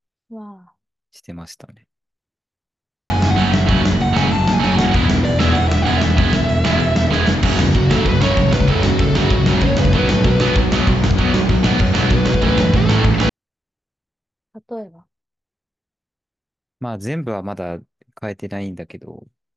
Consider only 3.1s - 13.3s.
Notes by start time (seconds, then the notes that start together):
Already playing: F#1
3.10 G#5
3.22 F#1, snare
3.31 F#5
3.36 F#1 F#2 C#3 F#3 A3 C#4 F#4, open hi-hat
3.52 F#1 E5, snare
3.66 F#1 F#2 C#3 F#3 A3 C#4 F#4, kick, open hi-hat
3.84 F#1, snare
4.00 F#1 F#5, open hi-hat
4.13 F#1 F#2 C#3 F#3 A3 C#4 F#4 G#5, snare
4.18 F#3
4.31 F#1 A5, open hi-hat
4.48 F#1, snare
4.53 G#5
4.60 F#1 F#2 C#3 F#3 A3 C#4 F#4
4.64 open hi-hat
4.77 F#1 F#5, snare
4.91 E1 E2 B2 E3 G#3 B3 E4, kick, open hi-hat
5.09 E1, snare
5.25 E1 D5, open hi-hat
5.39 E1 E2 B2 E3 G#3 B3 E4 E5, snare
5.53 E1 F#5, open hi-hat
5.68 E1 E5, snare
5.82 E3 F#5
5.86 E1 E2 B2 G#3 B3 E4, open hi-hat
5.98 E1 E5, snare
6.17 E1 E2 B2 E3 G#3 B3 E4, kick, open hi-hat
6.33 E1, snare
6.48 E1, open hi-hat
6.64 E1 E2 B2 E3 G#3 B3 E4, snare
6.80 E1, open hi-hat
6.95 E1, snare
7.10 E1 E2 B2 E3 G#3 B3 E4, snare
7.26 F1, snare
7.43 F#1 F#2 C#3 F#3, kick, crash
7.57 E2 F#2 C#3, snare
7.75 F#1 F#2 C#3 F#4, kick, crash
7.90 F#2 C#3 F#3 A4, snare
8.05 F#1 F#2 C#3 B4, kick, crash
8.21 F#1 F#2 C#3 F#3 C#5, snare
8.37 F#1 F#2 C#3, kick, crash
8.51 C#2 F#2 C#3 B4, snare
8.60 kick
8.67 F#1 F#2 C#3 F#3 A4, kick, crash
8.83 F#2 C#3 F#4, snare
8.99 F#1 F#2 C#3 A4, kick, crash
9.14 F#1 F#2 C#3 F#3 F#4, snare
9.30 C#2 F#2 C#3, kick, crash
9.46 F#1 F#2 C#3 F#3, snare
9.61 F#1 F#2 C#3 C#5, kick, crash
9.77 F#1 F#2 C#3 B4, snare
9.85 kick
9.92 B1 B2 F#3 B3 B4, kick, crash
10.09 A2 B2 F#3 B4, snare
10.24 B1 B2 F#3 B4, kick, crash
10.40 B2 F#3 B3, snare
10.56 B1 B2 F#3, kick, crash
10.71 B1 B2 F#3 B3, snare
10.87 B1 B2 F#3, kick, crash
11.02 F#1 B2 F#3, snare
11.11 kick
11.18 B1 B2 F#3 B3, kick, crash
11.33 B2 F#3, snare
11.49 B1 B2 F#3, kick, crash
11.63 B1 B2 F#3 B3, snare
11.78 F#2 B2 F#3, kick, crash
11.93 B1 B2 F#3 B3, snare
12.10 B1 B2 F#3 B4, kick, crash
12.25 B1 B2 F#3 B4, snare
12.34 kick
12.41 A1 A2 E3 A3 B4, kick, crash
12.57 F#2 A2 E3 B4, snare
12.74 A1 A2 E3 A4, kick, crash
12.89 A2 E3 A3, snare
13.04 A1 A2 E3, kick, crash
13.18 A1 A2 E3 A3 B4, snare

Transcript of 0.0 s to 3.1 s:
わしてましたね。